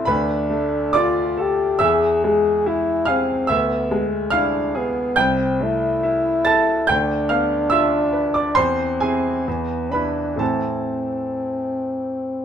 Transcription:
0.00 0.12 C2 medium
0.00 0.12 A3 soft
0.00 0.12 C4 soft
0.00 0.10 E4 medium
0.00 0.12 E4 soft
0.00 0.12 A4 medium
0.00 0.12 C5 medium
0.00 0.12 A5 medium
0.00 0.12 C6 medium
0.05 1.77 D2 medium
0.05 0.90 B4 medium
0.05 0.93 B5 medium
0.11 0.99 D4 medium
0.50 1.21 A3 soft
0.93 1.65 F4 soft
0.93 1.77 D5 medium
0.93 1.81 D6 medium
0.98 1.42 F4 medium
1.37 1.84 G4 medium
1.37 1.81 A4 soft
1.79 3.45 E2 medium
1.79 2.25 G#4 medium
1.79 3.02 E5 medium
1.79 3.06 E6 medium
2.24 2.91 G#3 soft
2.24 2.69 G#4 medium
2.66 3.33 E4 soft
2.66 3.11 E4 medium
3.05 3.49 G#4 soft
3.05 3.46 F5 medium
3.05 3.48 F6 medium
3.10 3.53 C4 medium
3.47 5.14 D2 medium
3.47 4.28 E5 medium
3.47 4.31 E6 medium
3.51 4.08 B3 medium
3.91 4.58 G#3 soft
4.30 4.78 D4 medium
4.30 5.00 E4 soft
4.30 5.13 F5 medium
4.30 5.17 F6 medium
4.75 5.22 B3 medium
4.75 5.18 G#4 soft
5.16 6.85 C2 medium
5.16 6.42 G5 medium
5.16 6.46 G6 medium
5.20 5.65 C4 medium
5.61 6.30 A3 soft
5.61 6.90 E4 medium
6.03 6.72 E4 soft
6.45 6.89 A4 soft
6.45 6.85 A5 medium
6.45 6.88 A6 medium
6.87 8.53 D2 medium
6.87 7.27 G5 medium
6.87 7.30 G6 medium
6.91 8.59 D4 medium
7.29 7.97 B3 soft
7.29 7.68 F5 medium
7.29 7.71 F6 medium
7.70 8.39 F4 soft
7.70 8.31 E5 medium
7.70 8.34 E6 medium
8.13 8.56 B4 soft
8.34 8.55 D5 soft
8.34 8.56 D6 medium
8.55 9.44 E2 soft
8.55 9.49 C4 medium
8.55 8.98 C5 soft
8.55 9.00 C6 medium
9.00 9.43 C4 soft
9.00 9.43 E4 soft
9.00 9.88 G#4 soft
9.00 9.92 G#5 medium
9.47 10.38 E2 soft
9.47 9.93 B3 soft
9.92 10.37 B3 soft
9.92 10.43 D4 soft
9.92 10.37 E4 soft
9.92 10.37 B4 soft
9.92 10.40 B5 medium
10.36 12.44 A2 soft
10.36 12.44 E3 soft
10.36 12.44 C4 soft
10.36 12.44 E4 soft
10.36 12.44 A5 medium
10.40 12.44 C4 soft
10.40 12.44 A4 soft

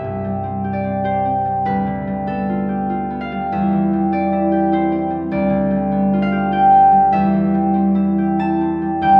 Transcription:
0.00 1.70 C2 soft
0.00 0.63 G4 soft
0.00 1.70 E5 medium
0.04 1.71 G2 soft
0.24 1.44 G3 soft
0.43 0.83 C4 soft
0.64 1.03 G4 soft
0.73 1.26 D5 medium
0.84 1.24 C4 soft
1.04 2.67 G4 soft
1.04 1.69 C5 medium
1.25 1.69 C4 soft
1.45 2.06 G3 soft
1.65 3.53 D2 soft
1.65 3.53 B4 medium
1.87 3.53 D3 soft
2.07 3.31 G3 soft
2.27 3.09 B3 soft
2.27 3.53 A4 medium
2.49 2.88 F4 soft
2.69 4.51 G4 soft
2.90 3.54 F4 soft
3.10 3.54 B3 soft
3.21 3.54 F5 medium
3.32 3.92 G3 soft
3.52 5.36 E2 medium
3.52 5.36 E5 medium
3.73 5.36 E3 soft
3.93 5.09 G3 soft
4.12 4.91 C4 soft
4.12 5.15 D5 medium
4.32 4.71 E4 soft
4.52 6.31 G4 soft
4.72 5.35 E4 soft
4.72 5.36 C5 medium
4.92 5.35 C4 soft
5.10 5.69 G3 soft
5.31 7.15 D2 medium
5.31 7.15 D5 medium
5.50 7.14 D3 soft
5.71 6.90 G3 soft
5.92 6.71 B3 soft
6.13 6.51 F4 soft
6.22 7.16 F5 medium
6.32 8.17 G4 soft
6.52 7.16 F4 soft
6.52 9.01 G5 medium
6.72 7.16 B3 soft
6.92 7.53 G3 soft
7.12 9.06 E2 medium
7.12 9.05 E5 medium
7.33 9.05 E3 soft
7.54 8.81 G3 soft
7.74 8.60 C4 soft
7.95 8.39 E4 soft
8.18 9.19 G4 soft
8.39 9.06 E4 soft
8.39 9.19 A5 medium
8.61 9.05 C4 soft
8.82 9.19 G3 soft
9.02 9.19 D2 medium
9.02 9.19 G5 medium

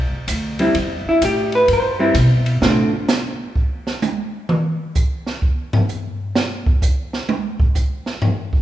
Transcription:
0.00 0.10 C2 medium
0.12 muted upright bass stroke soft
0.28 0.73 D2 medium
0.28 kick soft
0.28 hi-hat pedal medium
0.28 ride medium
0.59 0.74 G3 medium
0.59 0.74 C4 medium
0.59 0.74 E4 medium
0.59 ride soft
0.74 1.04 E2 medium
0.74 kick soft
0.74 ride medium
1.05 1.23 E4 medium
1.05 muted upright bass stroke soft
1.21 1.67 A2 medium
1.21 1.54 G4 medium
1.21 kick soft
1.21 hi-hat pedal medium
1.21 ride medium
1.52 1.69 B4 medium
1.52 ride soft
1.68 2.14 G2 medium
1.68 kick soft
1.68 ride medium
1.73 2.18 C5 medium
1.99 2.14 G3 medium
1.99 2.14 C4 medium
1.99 2.14 E4 medium
2.14 2.60 B2 medium
2.14 kick soft
2.14 hi-hat pedal medium
2.14 ride medium
2.46 ride soft
2.61 2.92 A2 medium
2.61 2.90 D3 soft
2.61 2.90 A3 medium
2.61 2.91 C4 medium
2.61 2.91 F4 soft
2.61 snare medium
3.08 snare medium
3.08 hi-hat pedal medium
3.56 kick medium
3.87 snare soft
4.02 hi-hat pedal medium
4.02 high tom medium
4.49 mid tom medium
4.95 kick medium
4.95 hi-hat pedal medium
5.26 snare soft
5.42 kick medium
5.73 floor tom loud
5.89 hi-hat pedal medium
6.35 snare medium
6.66 kick medium
6.82 kick medium
6.82 hi-hat pedal medium
7.13 snare soft
7.29 high tom medium
7.60 kick medium
7.75 kick medium
7.75 hi-hat pedal medium
8.06 snare soft
8.22 floor tom loud
8.53 kick medium

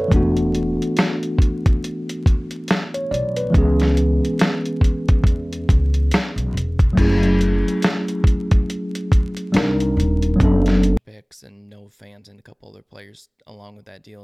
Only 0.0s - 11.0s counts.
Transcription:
0.00 0.35 A4 medium
0.00 0.13 B4 medium
0.00 0.13 C#5 medium
0.00 0.13 D5 medium
0.00 0.12 E5 medium
0.00 0.13 F#5 medium
0.08 0.75 E1 loud
0.08 3.05 E3 medium
0.08 0.18 G#3 soft
0.08 3.07 B3 medium
0.08 kick loud
0.12 3.08 D4 medium
0.12 3.09 F#4 medium
0.12 closed hi-hat medium
0.16 3.10 A3 medium
0.37 closed hi-hat soft
0.55 closed hi-hat medium
0.82 closed hi-hat soft
0.97 snare loud
0.97 closed hi-hat medium
1.23 closed hi-hat soft
1.38 kick medium
1.38 closed hi-hat medium
1.66 kick medium
1.66 closed hi-hat medium
1.84 closed hi-hat medium
2.09 closed hi-hat medium
2.26 kick medium
2.26 closed hi-hat medium
2.51 closed hi-hat soft
2.68 snare medium
2.68 closed hi-hat medium
2.94 3.11 C#5 medium
2.94 closed hi-hat soft
3.11 3.50 B1 medium
3.11 3.35 D5 medium
3.11 closed hi-hat medium
3.36 3.77 B4 medium
3.36 closed hi-hat soft
3.50 6.91 E3 medium
3.50 6.92 G#3 medium
3.50 6.93 B3 medium
3.50 kick loud
3.55 4.18 C#2 loud
3.55 6.94 C#4 medium
3.55 6.95 G#4 medium
3.55 closed hi-hat medium
3.80 snare soft
3.80 closed hi-hat soft
3.97 closed hi-hat medium
4.25 closed hi-hat soft
4.39 snare loud
4.39 closed hi-hat medium
4.66 closed hi-hat soft
4.81 kick medium
4.81 closed hi-hat medium
5.08 kick medium
5.08 closed hi-hat soft
5.24 5.63 E2 medium
5.24 kick medium
5.24 closed hi-hat medium
5.53 closed hi-hat medium
5.69 6.08 C#2 medium
5.69 kick medium
5.69 closed hi-hat medium
5.94 closed hi-hat soft
6.11 snare medium
6.11 closed hi-hat medium
6.36 6.52 B1 medium
6.36 closed hi-hat soft
6.54 6.93 E1 medium
6.54 closed hi-hat medium
6.79 kick loud
6.79 closed hi-hat soft
6.93 9.48 F#3 medium
6.93 9.49 A3 medium
6.97 7.61 F#1 medium
6.97 9.50 C#4 medium
6.97 9.51 E4 medium
6.97 9.52 G#4 medium
6.97 kick loud
6.97 closed hi-hat medium
6.97 crash medium
7.23 closed hi-hat soft
7.41 closed hi-hat medium
7.68 closed hi-hat soft
7.82 snare loud
7.82 closed hi-hat medium
8.08 closed hi-hat soft
8.24 kick medium
8.24 closed hi-hat medium
8.51 kick medium
8.51 closed hi-hat medium
8.70 closed hi-hat medium
8.95 closed hi-hat medium
9.12 kick medium
9.12 closed hi-hat medium
9.37 closed hi-hat soft
9.52 9.93 C2 medium
9.52 10.39 G3 medium
9.52 10.39 C4 medium
9.52 10.40 D4 medium
9.52 10.40 D#4 medium
9.52 10.41 A#4 medium
9.52 closed hi-hat medium
9.57 snare loud
9.80 closed hi-hat soft
9.97 10.36 D#1 medium
9.97 closed hi-hat medium
10.22 closed hi-hat soft
10.36 10.97 F#3 medium
10.36 10.97 B3 medium
10.40 10.97 F#1 loud
10.40 10.97 C#4 medium
10.40 10.97 D4 medium
10.40 kick loud
10.40 closed hi-hat medium
10.44 10.97 A4 medium
10.66 snare soft
10.66 closed hi-hat soft
10.83 closed hi-hat medium

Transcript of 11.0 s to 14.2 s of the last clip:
of picks and Noah Fant and a couple other players along with that deal